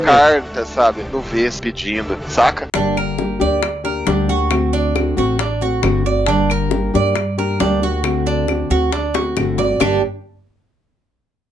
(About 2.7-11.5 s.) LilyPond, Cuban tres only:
\new Staff \with { instrumentName = "Cuban tres" } { \time 4/4 \key g \minor \tempo 4 = 136 d'8 bes'4 d''4 bes'8 d'8 fis'8~ | fis'8 d'4 fis'8 d'8 fis'4 d''8 | d'8 bes'4 d''4 bes'8 d'8 fis'8~ | fis'8 d'4 fis'8 d'8 fis'4 d''8 |
<g d' g'>8 r2. r8 | }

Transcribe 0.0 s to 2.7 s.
carta, sabe? Do V pedindo, saca?